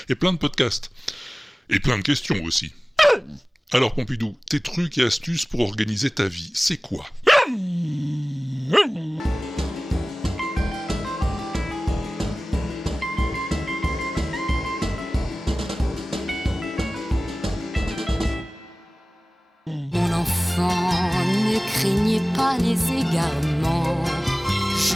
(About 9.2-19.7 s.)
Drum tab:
CC |------------------------|------------------------|------------------------|------------------------|
RD |x--x--x--x--x--x--x--x--|x--x--x--x--x--x--x--x--|x--x--x--x--x--x--x--x--|x--x--x--x--x--x--x--x--|
SD |------o-----------o--o--|------o-----------o-----|------o-----------o-----|------o-----------o--o--|
BD |o-----------o-----o-----|o-----------o-----o-----|o-----------o-----o-----|o-----------o-----o-----|

CC |------------------------|------------------------|---------------------x--|------------------------|
RD |x--x--x--x--x--x--------|x--x--x--x--x--x--x--x--|x--x--x--x--------------|------------------------|
SD |------o-----------o-o-o-|---o--o-----o-----o--o--|---o--o-----o-o-o-o-o---|------------------------|
BD |o-----------o-----o-----|o-----------o-----o-----|o-----------o-----o--o--|------------------------|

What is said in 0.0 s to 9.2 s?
Et plein de podcasts. Et plein de questions aussi. Alors Pompidou, tes trucs et astuces pour organiser ta vie, c'est quoi? Mon